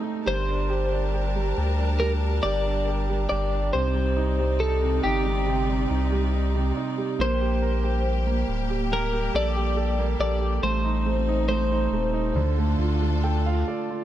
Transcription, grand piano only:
0.00 0.28 A3 medium
0.00 0.04 D#4 medium
0.00 0.25 D#4 soft
0.26 1.34 G3 medium
0.48 0.90 D4 soft
0.70 1.12 G4 medium
0.91 1.77 D4 medium
1.14 1.56 G4 medium
1.36 1.99 G3 medium
1.58 2.43 G4 medium
1.79 2.21 D4 medium
2.00 3.08 G3 medium
2.22 2.64 D4 soft
2.44 2.86 G4 medium
2.66 3.51 D4 medium
2.88 3.30 G4 medium
3.09 3.72 G3 medium
3.31 3.73 G4 medium
3.53 3.74 D4 medium
3.73 4.81 C3 medium
3.95 4.38 G3 soft
4.17 4.59 D#4 medium
4.39 5.24 G3 medium
4.60 5.03 D#4 medium
4.82 5.45 C3 medium
5.04 5.88 D#4 medium
5.26 5.67 G3 medium
5.46 6.53 C3 medium
5.69 6.11 G3 soft
5.90 6.32 D#4 medium
6.12 6.96 G3 medium
6.34 6.75 D#4 medium
6.55 7.17 C3 medium
6.77 7.18 D#4 medium
6.98 7.19 G3 soft
7.19 8.25 A#3 medium
7.41 7.82 G4 medium
7.62 9.30 A#4 medium
7.84 8.69 G4 medium
8.27 8.90 A#3 soft
8.70 9.11 G4 medium
8.91 9.97 A#3 medium
9.13 9.55 G4 medium
9.34 9.75 A4 medium
9.56 10.40 G4 medium
9.77 10.19 A4 medium
9.99 10.61 A#3 medium
10.21 10.62 A4 medium
10.41 10.62 G4 soft
10.62 11.05 A3 medium
10.85 11.27 D#4 soft
11.06 11.48 A3 medium
11.29 11.70 D#4 medium
11.50 11.91 A3 medium
11.71 12.12 D#4 medium
11.93 12.35 A3 medium
12.14 12.35 D#4 medium
12.36 14.04 D3 medium
12.58 13.01 A3 soft
12.79 13.45 F4 soft
13.02 14.04 A3 medium
13.24 13.66 A4 medium
13.24 13.45 G5 medium
13.46 13.89 F4 medium
13.46 13.67 F5 medium
13.68 14.04 A4 medium
13.68 14.04 D5 medium
13.90 14.04 F4 soft

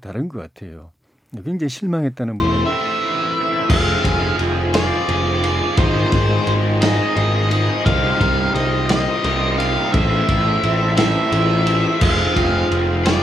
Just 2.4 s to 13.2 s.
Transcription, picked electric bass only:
2.40 2.63 E1 medium
3.70 3.95 F1 loud
4.05 4.30 F1 medium
4.39 4.90 F1 medium
5.09 5.60 F1 medium
5.78 6.03 G#1 loud
6.13 6.38 G#1 medium
6.47 6.98 G#1 medium
7.16 7.68 G#1 medium
7.86 8.12 C2 loud
8.21 8.46 C2 medium
8.55 9.06 C2 medium
9.24 9.76 C2 medium
9.94 10.20 A1 loud
10.29 10.54 A1 medium
10.63 11.15 A1 medium
11.32 11.83 A1 medium
12.02 12.27 F1 loud
12.36 12.62 F1 loud
12.71 13.22 F1 medium

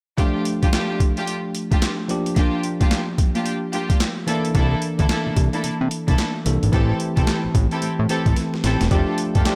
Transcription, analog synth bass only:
4.55 4.75 C2 loud
4.99 5.07 D2 medium
5.27 5.31 C2 soft
5.37 5.49 C2 medium
5.64 5.71 C3 medium
5.81 5.88 C3 medium
6.08 6.16 C2 medium
6.46 6.59 C2 medium
6.63 6.70 G#1 medium
6.73 6.93 A1 loud
7.17 7.25 C2 medium
7.45 7.49 A1 soft
7.55 7.67 A1 loud
7.82 7.89 A2 medium
7.99 8.07 A2 medium
8.26 8.34 A1 medium
8.64 8.77 A1 medium
8.81 8.89 E1 loud
8.91 9.04 F1 loud
9.35 9.43 G1 medium

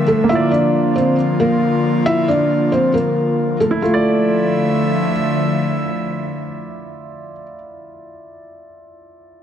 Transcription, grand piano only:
0.00 0.23 E4 medium
0.00 0.25 F4 medium
0.00 0.28 D5 medium
0.24 3.76 A#3 medium
0.30 3.78 F4 medium
0.35 3.81 D5 medium
3.71 7.31 E4 medium
3.82 7.43 F4 medium
3.94 7.54 D5 medium

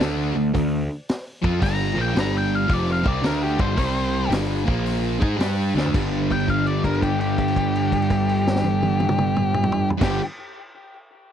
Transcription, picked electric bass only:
0.00 0.33 D2 loud
0.35 0.52 D2 medium
0.55 0.87 D2 medium
1.44 1.60 F2 loud
1.62 1.95 G1 medium
1.97 2.14 A#1 medium
2.15 2.65 G1 loud
2.69 3.03 F1 loud
3.05 3.22 C2 medium
3.23 3.56 D2 medium
3.59 3.76 G1 medium
3.77 4.27 C2 loud
4.30 4.64 G1 medium
4.68 5.18 A#1 medium
5.22 5.38 G#2 medium
5.39 5.72 G2 medium
5.75 5.91 D2 loud
5.94 9.88 G1 loud
10.01 10.19 G1 medium

